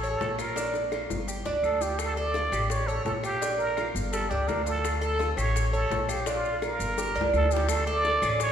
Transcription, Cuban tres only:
0.03 C#5
0.38 F4
0.56 D4
0.92 F4
1.28 G4
1.46 D4
1.81 F4
2.17 A4
2.35 F4
2.52 G4
2.88 C#5
3.23 F4
3.42 D4
3.77 F4
4.13 G4
4.31 D4
4.66 F4
5.01 A4
5.19 F4
5.37 G4
5.73 C#5
6.09 F4
6.27 D4
6.62 F4
6.98 G4
7.15 D4
7.52 F4
7.87 A4
8.23 C#4

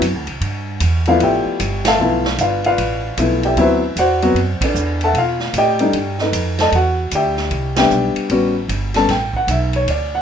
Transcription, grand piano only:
1.08 F3 A3 B3 E4 F4 B4 D5 F5
1.23 G4 D5 E5 G5
1.88 A4 E5 F5 A5
2.00 F3 A3 B3 E4
2.41 F4 B4 D5 F5
2.66 F4 B4 D5 F5
3.19 F3 A3 B3 E4
3.45 G4 D5 E5 G5
3.57 F#3 B3 C4 E4 B4 C5 E5
3.99 F#4 C5 D5 F#5
4.23 F#3 B3 C4 F#4
4.64 D4 A4 B4 D5
5.04 A4 E5 F#5 A5
5.18 F4 F5
5.58 G4 D5 D#5 G5
5.80 G3 A3 D4 D#4
6.21 D#4 A4 B4 D#5
6.61 A4 D5 D#5 A5
6.75 F#4 F#5
7.15 G4 D5 E5 G5
7.77 G3 B3 D4 G4 D5 E5 G5
8.31 G3 B3 C#4 F#4
8.96 G3 B3 C#4 A4 A5
9.11 G5
9.36 F#5
9.51 E5
9.76 C#5
9.90 D5
10.15 F#5

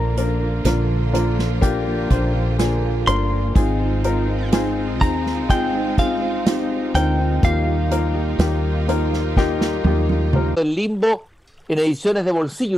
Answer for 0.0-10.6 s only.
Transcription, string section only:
Already playing: D3 F3 A#3 F4
3.56 G#3 C4 D#4 F4
7.44 G3 A#3 F4

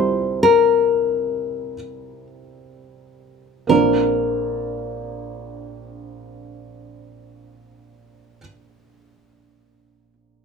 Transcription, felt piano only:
Already playing: C2 C3 G3 C4 E4 A#4
3.67 A#1 A#3 C4 D4 A#4

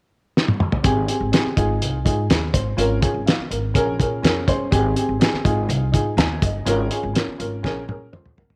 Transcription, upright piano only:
0.83 C4 G4 G#4
1.08 C4 G4 G#4
1.32 C4 G4 G#4
1.56 D#4 F4 G#4
2.05 D#4 F4 G#4
2.30 G#4
2.54 C5
2.77 C#4 F4 A#4
3.01 C#4 F4 G#4
3.26 F5
3.50 A#4
3.74 C#4 G#4 A#4
3.98 C#4 G#4 A#4
4.22 C#4 G#4 A#4
4.47 C#4 G#4 C5
4.71 C4 G4 G#4
4.96 C4 G4 G#4
5.19 C4 G4 G#4
5.44 D#4 F4 G#4
5.92 D#4 F4 G#4
6.18 G#5
6.43 D#5
6.65 C#4 F4 A#4
6.89 C#4 F4 G#4
7.14 C#4 F4 A#4
7.38 C#4 F4 A#4
7.63 C#4 G#4 A#4
7.88 C#4 G#4 A#4
8.13 C5
8.37 A#4

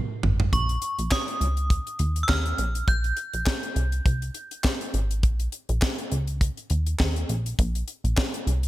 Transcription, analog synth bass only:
0.23 G#1
0.53 A#1
0.99 A#1
1.41 C#2
2.00 D#2
2.29 D#2
2.58 A#1
2.88 A#1
3.34 A#1
3.76 C2
4.06 C2
4.94 G#1
5.23 A#1
5.69 A#1
6.12 C#2
6.70 D#2
7.00 D#2
7.29 A#1
7.59 A#1
8.04 A#1
8.47 C2

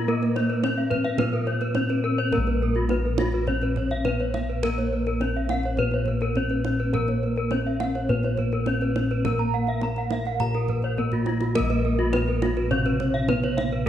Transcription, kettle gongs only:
Already playing: A#2
0.08 A#4
0.62 B3
1.18 A#2
1.75 B3
2.32 A#4
2.38 A#1
2.91 B3
4.06 B3
4.63 A#4
5.20 B3
5.78 A#2
6.36 B3
6.93 A#4
7.52 B3
8.09 A#2
8.67 B3
9.25 A#4
9.82 B3
10.40 A#2
10.98 B3
11.55 A#4
11.60 A#1
12.13 B3
13.28 B3

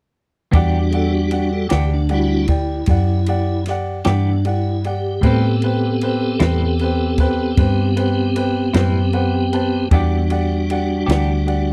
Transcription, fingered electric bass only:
0.54 E2
1.72 D2
2.88 F#2
4.06 G2
5.23 A2
6.40 E2
7.58 G2
8.74 F#2
9.92 E2
11.08 D2

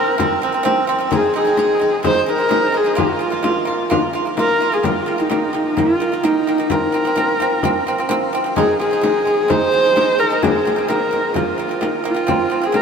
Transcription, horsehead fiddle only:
Already playing: A#4
1.12 G#4
1.36 G#4
2.06 C5
2.21 C5
2.30 A#4
2.78 G#4
2.99 F4
4.41 A#4
4.74 G#4
4.86 F4
5.21 D#4
5.33 D#4
5.79 F4
6.24 D#4
6.71 A#4
8.56 G#4
8.79 G#4
9.50 C5
10.20 A#4
10.43 G#4
10.89 A#4
11.37 F4
12.08 F4
12.66 G#4
12.76 A#4

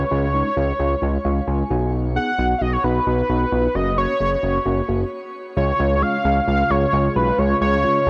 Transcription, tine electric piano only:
0.11 G#3 C#4 F4
0.34 G#3 C#4 D#4
0.57 G#3 C#4 F4
0.79 G#3 C#4 F4
1.02 G#3 C#4 F4
1.25 G#3 C#4 F4 F5
1.48 G#3 C#4 F4 G#5
1.70 B3 D#4 F#4 G#5
2.16 B3 D#4 G#4
2.39 B3 D#4 F#4
2.61 B3 D#4 F#4
2.84 B3 D#4 F#4
3.07 B3 D#4 F#4
3.30 B3 D#4 F#4
3.52 B3 D#4 F4
3.75 A#3 C#4 F#4
3.98 A#3 C#4 F#4
4.20 A#3 C#4 G#4
4.43 A#3 C#4 F#4
4.66 A#3 C#4 F#4
4.89 A#3 C#4 F#4
5.57 G#3 C#4 F4
5.79 G#3 C#4 F4
6.02 G#3 C#4 F4
6.25 G#3 C#4 F4
6.48 G#3 C#4 F4
6.70 G#3 C#4 F4
6.93 G#3 C#4 F4
7.16 G#3 C#4 F4
7.39 G#3 C#4 F4
7.61 G#3 C#4 F4
7.84 G#3 C#4 F4

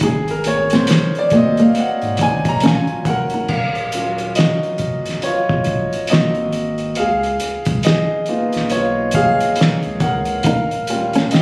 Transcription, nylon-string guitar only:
0.03 D#4
0.46 muted nylon-string guitar stroke
0.73 C4
0.89 muted nylon-string guitar stroke
1.33 A#3
1.60 A#3
2.21 D#4
2.63 C#4
3.08 muted nylon-string guitar stroke
3.34 D#4
10.46 D#4
10.90 muted nylon-string guitar stroke
11.15 C#4
11.32 muted nylon-string guitar stroke

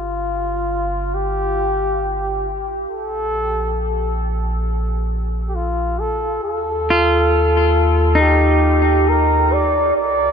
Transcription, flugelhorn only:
Already playing: F4
1.15 G4
2.90 A4
5.48 G4
5.55 F4
5.99 A4
6.44 A4
8.20 G4
9.09 A#4
9.52 D5
9.96 D5

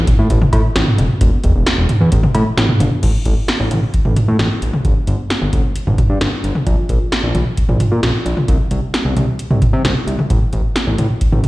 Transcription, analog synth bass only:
0.19 A2
0.30 A1
0.53 A2
0.76 A1
0.99 F1
1.21 E1
1.44 E1
1.55 E1
1.78 E1
2.01 E2
2.12 A1
2.35 A2
2.58 A1
2.80 G1
3.03 A1
3.26 A1
3.60 A1
3.71 A1
4.05 A1
4.28 A2
4.39 A1
4.62 A1
4.85 G1
5.08 G1
5.42 G1
5.53 G1
5.87 G1
6.10 G2
6.21 G1
6.44 G1
6.67 A#1
6.89 A#1
7.23 A#1
7.35 A#1
7.69 A#1
7.92 A#2
8.03 A#1
8.26 A#1
8.48 C2
8.71 C2
9.05 C2
9.16 C2
9.51 C2
9.73 C3
9.85 C2
10.07 C2
10.30 A1
10.53 A1
10.87 A1
10.98 A1
11.32 A1

